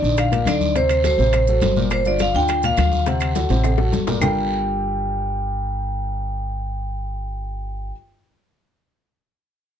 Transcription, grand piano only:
0.02 D3 D4 D#4
0.32 A#2 A#3 A#4
0.46 D3 D4 D#4
0.76 C3 C4 C5
1.04 F#3 F#4 A4
1.19 C3 C4 C5
1.49 F#3 F#4 A4
1.77 A#2 A#3 A#4
2.06 D3 D4 F4
2.35 D3 D4 F4
2.63 A#2 A#3 A#4
2.78 D3 D4 F4
3.07 C3 C4 C5
3.36 F#3 F#4 A4
3.50 C3 C4 C5
3.79 F#3 F#4 A4
4.08 A#2 A#3 A#4
4.22 G3 D4 F4 G4 A4 A#4

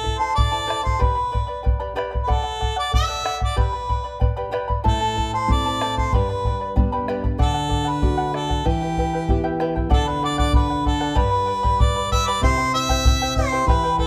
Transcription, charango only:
0.03 E4 A4 E5 A5
0.20 E4 A4 A5
0.36 E4 A4 E5 A5
0.52 E4 A4 C5 E5 A5
0.67 E4 A4 C5 E5 A5
0.83 E4 A4 A5
0.99 G4 B4 D5 G5 B5
1.15 B4 D5 B5
1.32 B4 D5 G5 B5
1.47 B4 D5 B5
1.63 B4 D5 G5 B5
1.80 G4 B4 D5 G5 B5
1.95 G4 B4 D5 G5 B5
2.11 B4 D5 B5
2.27 A4 D5 F#5
2.43 D5 F#5
2.59 A4 D5 F#5
2.76 D5 F#5
2.91 A4 D5 F#5
3.08 A4 D5 F#5
3.24 A4 D5 F#5
3.40 F#5
3.56 G4 B4 D5 G5 B5
3.73 B4 D5 B5
3.89 B4 D5 G5 B5
4.04 B4 D5 B5
4.20 B4 D5 G5 B5
4.37 G4 B4 D5 G5 B5
4.51 G4 B4 D5 G5 B5
4.68 B4 D5 B5
4.84 E4 A4 C5 E5 A5
5.01 E4 A4 A5
5.16 E4 A4 E5 A5
5.34 E4 A4 A5
5.49 E4 A4 E5 A5
5.66 E4 A4 C5 E5 A5
5.81 E4 A4 C5 E5 A5
5.98 E4 A4 A5
6.14 G4 B4 D5 G5 B5
6.29 B4 D5 B5
6.45 B4 D5 G5 B5
6.60 B4 D5 B5
6.76 B4 D5 G5 B5
6.92 G4 B4 D5 G5 B5
7.08 G4 B4 D5 G5 B5
7.24 B4 D5 B5
7.38 A4 D5 F#5
7.54 D5 F#5
7.68 A4 D5 F#5
7.85 D5 F#5
8.02 A4 D5 F#5
8.17 A4 D5 F#5
8.34 A4 D5 F#5
8.50 D5 F#5
8.65 E4 G4 B4 E5 G5
8.82 E4 B4 G5
8.97 E4 B4 E5 G5
9.13 E4 B4 G5
9.28 E4 B4 E5 G5
9.44 E4 G4 B4 E5 G5
9.60 E4 G4 B4 E5 G5
9.76 E4 B4 G5
9.89 A4 D5 F#5
10.07 D5 F#5
10.22 A4 D5 F#5
10.38 A4 D5 F#5
10.54 A4 D5 F#5
10.70 D5 F#5
10.86 A4 D5 F#5
11.00 A4 D5 F#5
11.15 G4 B4 D5 G5 B5
11.31 B4 D5 B5
11.46 B4 D5 G5 B5
11.63 G4 B4 D5 G5 B5
11.80 B4 D5 G5 B5
11.96 B4 D5 B5
12.12 B4 D5 G5 B5
12.28 G4 B4 D5 G5 B5
12.43 E4 G4 C5 E5 G5
12.57 E4 C5 G5
12.74 E4 C5 E5 G5
12.89 E4 G4 C5 E5 G5
13.06 E4 C5 E5 G5
13.22 E4 C5 G5
13.38 E4 C5 E5 G5
13.52 E4 G4 C5 E5 G5
13.69 E4 G4 B4 E5 G5
13.83 E4 B4 G5
13.98 E4 B4 E5 G5

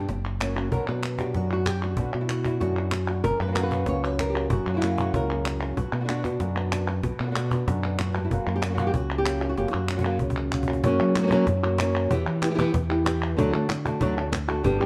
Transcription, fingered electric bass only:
0.09 F#1
0.72 B1
0.88 B2
1.35 F#2
1.98 B1
2.14 B2
2.62 F#2
3.25 F#1
3.40 F#2
3.88 C#2
4.51 F#1
4.67 F#2
5.14 C#2
5.77 B1
5.92 B2
6.41 F#2
7.03 B1
7.20 B2
7.67 F#2
8.31 F#1
8.47 F#2
8.94 C#2
9.58 F#1
9.74 F#2
10.22 C#2
10.84 F#2
11.00 F#3
11.48 F#2
12.11 E2
12.26 E3
12.75 E2
13.39 D2
13.55 D3
14.02 D2
14.66 G1
14.82 G2

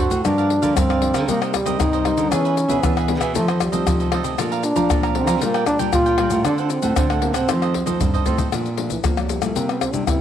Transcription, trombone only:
Already playing: F#4
0.25 D4
0.77 C4
1.28 A#3
1.53 G3
1.79 D#4
2.31 C#4
2.83 B3
3.35 A3
3.60 G3
4.64 D4
5.15 C4
5.43 A#3
5.67 D4
5.94 F4
6.46 D4
6.64 D4
6.71 C4
7.11 A3
7.22 A#3
7.36 C4
8.90 E3
9.04 F3
9.18 F#3
9.29 G3
9.42 A3
9.56 A#3
9.69 B3
9.81 C4
9.93 D4
10.07 E4

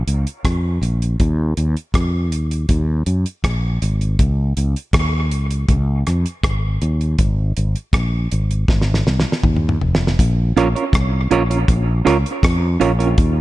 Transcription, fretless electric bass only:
0.07 C#2
0.45 F2
0.82 A#1
1.20 D#2
1.57 D#2
1.94 F2
2.32 D#2
2.69 D#2
3.07 F#2
3.44 A#1
3.82 G#1
4.19 C#2
4.57 C#2
4.93 D#2
5.33 C#2
5.69 C#2
6.07 F2
6.44 G#1
6.82 D#2
7.19 G#1
7.57 G#1
7.93 A#1
8.32 G#1
8.69 G#1
9.06 C2
9.44 D#2
9.82 F1
10.19 A#1
10.57 A#1
10.94 C2
11.32 A#1
11.69 A#1
12.07 C#2
12.44 F2
12.81 A#1
13.18 D#2

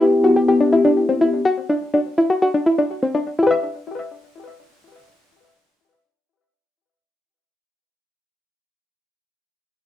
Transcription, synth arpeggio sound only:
0.00 E4
0.24 F#4
0.36 G4
0.48 G4
0.61 D4
0.73 E4
0.85 D4
1.09 C4
1.21 E4
1.45 F#4
1.69 D4
1.94 D4
2.18 E4
2.30 F#4
2.42 F#4
2.54 D4
2.66 E4
2.78 D4
3.02 C4
3.15 D4
3.39 E4 G4
3.47 B4 E5

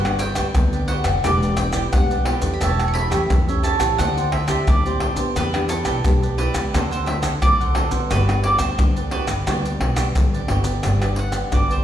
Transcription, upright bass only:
Already playing: G1
0.36 D2
0.55 D2
1.05 F1
1.25 E1
1.93 E1
2.42 E2
2.62 E1
3.11 E2
3.31 E2
3.79 A1
3.99 D2
4.67 D2
5.17 D2
5.36 E2
5.86 B1
6.05 B1
6.54 C#2
6.74 D2
7.42 D2
7.91 D3
8.11 G1
8.60 D2
8.79 D2
9.28 G1
9.47 D2
9.80 B1
10.16 A1
10.48 G1
10.84 G1
11.53 G1

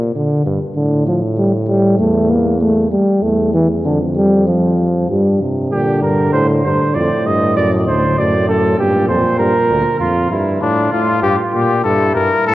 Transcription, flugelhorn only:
5.72 G4
6.02 A#4
6.33 C5
6.64 C5
6.95 D5
7.26 D#5
7.57 D5
7.87 C5
8.18 D5
8.49 A4
8.79 G4
9.09 C5
9.39 A#4
10.00 F4
10.30 E4
10.61 F4
11.84 E4

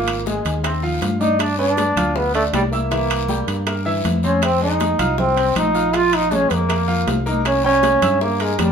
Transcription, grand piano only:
Already playing: F3 F4 F5
0.26 G#3 G#4 G#5
0.64 C4 C5 C6
0.83 F3 F4 F5
1.21 D4 D5 D6
1.59 B3 B4 B5
1.97 F4 F5 F6
2.35 D4 D5 D6
2.73 E4 E5 E6
2.91 E3 E4 E5
3.28 G3 G4 G5
3.67 A#3 A#4 A#5
3.85 E3 E4 E5
4.24 C4 C5 C6
4.61 G#3 G#4 G#5
4.99 F4 F5 F6
5.36 C4 C5 C6
5.75 F4 F5 F6
5.93 F3 F4 F5
6.31 G#3 G#4 G#5
6.69 A#3 A#4 A#5
6.88 F3 F4 F5
7.26 A#3 A#4 A#5
7.64 G3 G4 G5
8.02 E4 E5 E6
8.40 A#3 A#4 A#5

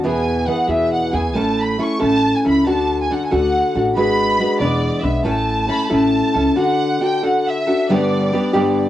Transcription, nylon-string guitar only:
0.04 E2 B2 E3 B3 E4 G#4
0.48 E3 B3 E4 G#4
0.69 E2 B2 E3 B3 E4 G#4
1.13 E3 B3 E4 G#4
1.34 A2 A3 C#4 E4 A4
1.78 A3 C#4 E4 A4
2.00 A2 A3 C#4 E4 A4
2.45 C#4 E4 A4
2.66 D3 D4 F#4 A4
3.10 D3 D4 F#4 A4
3.31 D3 D4 F#4 A4
3.75 D4 F#4 A4
3.97 G#3 D4 F#4 B4
4.40 G#3 D4 F#4 B4
4.61 E2 E3 G#3 B3 D4 B4
5.03 G#3 B3 D4 B4
5.24 A2 A3 C#4 E4 A4
5.68 A3 C#4 E4 A4
5.90 A2 A3 C#4 E4 A4
6.34 C#4 E4 A4
6.56 D3 D4 F#4 A4
7.00 D3 D4 F#4 A4
7.23 D3 D4 F#4 A4
7.67 D4 F#4 A4
7.89 G2 D3 G3 B3 D4 G4
8.33 G3 B3 D4 G4
8.53 G2 D3 G3 B3 D4 G4

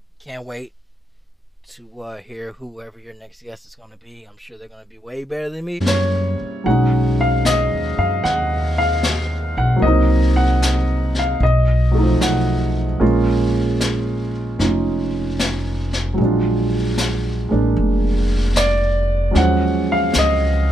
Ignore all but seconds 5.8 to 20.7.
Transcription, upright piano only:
Already playing: G3 A#3 C#4 E4
5.88 C#5
6.64 F#3 G#3 C#4 F#5
6.69 D#4
7.21 F5
7.46 D#5
7.99 F5
8.24 F#5
8.78 F5
9.58 F#5
9.76 F#3 A#3
9.82 C4 D#5
9.87 D#4
10.36 F#5
11.19 F5
11.43 D#5
11.91 F#3 A3
11.98 F3 D#4
12.22 F#5
13.00 G#3 A#3 C#4 F4
14.59 C#4 D#4 F4
16.14 F#3 G#3
16.22 D4 F4
17.49 G#3 A#3 D4
18.57 D5
19.31 F#3 G#3 C#4
19.37 F3 F#5
19.92 F5
20.18 D#5

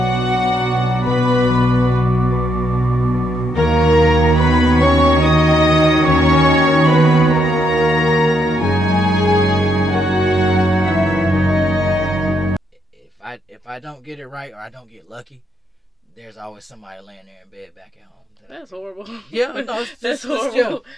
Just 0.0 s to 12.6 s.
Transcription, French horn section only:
Already playing: F#3
1.06 B3
3.55 A#3
4.41 B3
4.80 C#4
5.20 D#4
6.03 C#4
6.89 B3
7.31 A#3
8.61 G#3
9.92 F#3
10.85 E3
11.33 D#3

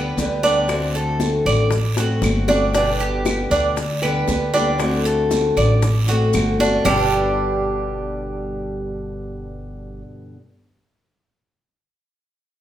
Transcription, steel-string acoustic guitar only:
Already playing: D3 G3 B3 G4
0.17 D3 G3 B3 G4
0.43 D3 G3 B3 G4
0.68 D3 A3 C4 F#4
1.72 muted steel-string acoustic guitar stroke
1.97 A3 C4 F#4
2.23 D3 A3 C4 F#4
2.49 A3 C4 F#4
2.74 B2 D3 G3 B3 G4
3.77 muted steel-string acoustic guitar stroke
4.02 D3 G3 B3 G4
4.28 D3 G3 B3 G4
4.54 D3 G3 B3 G4
4.78 D3 A3 C4 F#4
5.83 muted steel-string acoustic guitar stroke
6.08 A3 C4 F#4
6.34 D3 A3 C4 F#4
6.60 A3 C4 F#4
6.84 G2 B2 D3 G3 B3 G4

